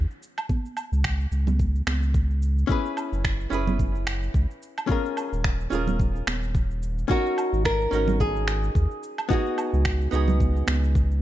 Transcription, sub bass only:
0.92 1.27 C#2 loud
1.32 1.82 C#2 medium
1.87 2.64 C#2 medium
3.12 3.47 F#1 loud
3.52 4.29 F#1 medium
4.34 4.46 C#2 loud
5.33 5.67 D#1 loud
5.72 6.22 D#1 medium
6.27 7.05 D#1 medium
7.53 7.87 G#1 loud
7.92 8.70 G#1 medium
8.75 8.87 D#2 loud
9.73 10.08 C#2 loud
10.13 10.63 C#2 medium
10.68 11.21 C#2 medium

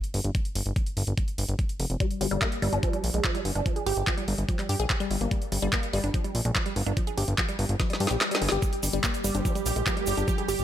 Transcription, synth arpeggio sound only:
2.00 2.06 G3 medium
2.21 2.29 G3 medium
2.31 2.37 G3 loud
2.42 2.47 A#3 medium
2.62 2.68 G3 loud
2.73 2.78 D4 medium
2.83 2.89 F3 medium
2.93 2.99 G3 medium
3.14 3.22 G#3 medium
3.24 3.30 F3 medium
3.35 3.40 G3 medium
3.55 3.61 D4 medium
3.66 3.71 F3 medium
3.76 3.82 G#4 medium
3.86 3.95 G4 loud
4.07 4.13 F3 medium
4.18 4.23 G3 medium
4.28 4.33 G3 medium
4.49 4.54 F3 medium
4.59 4.64 G3 medium
4.69 4.78 G4 medium
4.80 4.88 G#4 loud
5.00 5.09 G3 loud
5.11 5.16 G3 medium
5.21 5.29 A#3 medium
5.31 5.37 G3 medium
5.52 5.60 G3 medium
5.62 5.68 G3 loud
5.73 5.78 A#3 medium
5.93 5.99 G3 loud
6.04 6.09 D4 medium
6.14 6.20 F3 medium
6.24 6.30 G3 medium
6.45 6.54 G#3 medium
6.55 6.61 F3 medium
6.66 6.71 G3 medium
6.87 6.92 D4 medium
6.97 7.02 F3 medium
7.07 7.13 G#4 medium
7.18 7.26 G4 loud
7.38 7.44 F3 medium
7.49 7.54 G3 medium
7.59 7.65 G3 medium
7.80 7.85 F3 medium
7.90 7.96 G3 medium
8.00 8.06 G4 medium
8.11 8.14 G4 medium
8.31 8.40 G3 medium
8.42 8.47 G#4 medium
8.52 8.58 G4 loud
8.62 8.68 G3 medium
8.83 8.91 G3 medium
8.93 8.99 G3 loud
9.04 9.09 A#3 medium
9.24 9.30 G3 loud
9.35 9.40 D4 medium
9.45 9.51 F3 medium
9.55 9.61 G3 medium
9.76 9.85 G#3 medium
9.86 9.92 F3 medium
9.97 10.02 G3 medium
10.18 10.23 D4 medium
10.28 10.33 F3 medium
10.38 10.44 G#4 medium
10.49 10.57 G4 loud

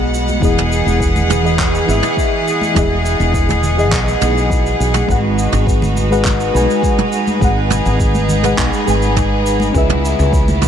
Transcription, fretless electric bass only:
0.00 0.37 B1 medium
0.42 0.81 E1 medium
0.86 1.83 E1 loud
1.88 2.00 G#1 medium
2.76 3.14 E1 medium
3.20 3.92 E1 loud
3.92 4.14 B1 medium
4.22 4.74 B1 medium
4.80 5.02 B1 medium
5.08 5.47 G#1 loud
5.53 6.49 G#1 loud
6.54 6.66 B1 medium
7.41 7.80 G#1 loud
7.86 8.53 G#1 loud
8.58 8.69 B1 medium
8.87 9.69 G#1 medium
9.74 10.13 C#2 loud
10.19 10.68 C#2 loud

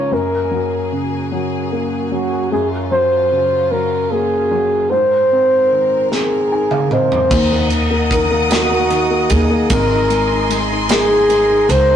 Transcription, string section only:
0.00 2.48 A#3 soft
0.14 4.89 F#2 medium
0.14 4.89 F#3 medium
0.14 2.50 G#4 medium
2.54 4.90 C#4 medium
2.54 4.90 F4 medium
4.92 7.29 G#2 medium
4.92 7.29 G#3 medium
4.92 7.29 C4 medium
4.92 7.29 A#4 medium
7.32 9.69 A#4 medium
7.32 11.95 D#5 medium
7.32 9.69 F#5 medium
7.32 9.69 D#6 medium
9.71 11.95 A#4 medium
9.71 11.95 G#5 medium
9.71 11.95 C6 medium

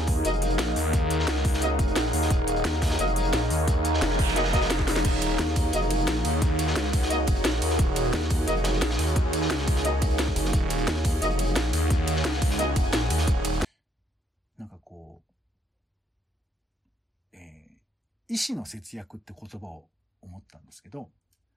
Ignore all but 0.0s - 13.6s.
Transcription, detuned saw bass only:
0.59 0.75 A#1 loud
0.76 1.26 D#2 loud
1.28 1.78 C#2 loud
1.79 1.95 F1 loud
1.96 2.12 A#1 medium
2.13 2.29 D#2 loud
2.30 2.63 D#1 loud
3.33 3.49 A#1 medium
3.50 4.01 D#2 loud
5.05 5.38 D#1 medium
6.08 6.23 A#1 loud
6.25 6.75 D#2 loud
6.76 7.26 C#2 loud
7.28 7.43 F1 loud
7.45 7.60 A#1 loud
7.62 7.78 D#2 loud
7.79 8.12 D#1 loud
8.82 8.98 A#1 loud
8.99 9.49 D#2 loud
9.50 10.35 C#2 loud
10.53 10.86 D#1 loud
11.56 11.72 A#1 loud
11.73 12.23 D#2 loud
12.25 12.75 C#2 loud
12.76 12.92 F1 loud
12.93 13.09 A#1 loud
13.10 13.26 D#2 loud
13.28 13.60 D#1 medium

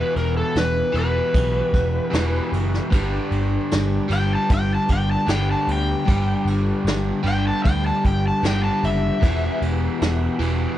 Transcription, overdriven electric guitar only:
0.00 0.92 E2 medium
0.00 0.92 B2 medium
0.00 0.91 E3 loud
0.92 2.10 E2 medium
0.92 2.11 B2 medium
0.92 2.10 E3 medium
2.11 2.89 E2 medium
2.11 2.90 B2 medium
2.11 2.91 E3 medium
2.90 4.11 G2 medium
2.90 4.08 D3 medium
2.90 4.08 G3 loud
4.09 5.25 G2 medium
4.09 5.27 D3 medium
4.09 5.29 G3 medium
5.26 6.04 G2 medium
5.26 6.05 D3 medium
5.26 6.08 G3 medium
6.05 7.23 G2 medium
6.05 7.24 D3 medium
6.05 7.23 G3 loud
7.23 8.42 G2 medium
7.23 8.42 D3 medium
7.23 8.46 G3 medium
8.43 9.20 G2 medium
8.43 9.21 D3 medium
8.43 9.23 G3 medium
9.20 10.42 E2 medium
9.20 10.38 B2 loud
9.20 10.39 E3 loud
10.39 10.78 E2 medium
10.39 10.78 B2 medium
10.39 10.78 E3 medium

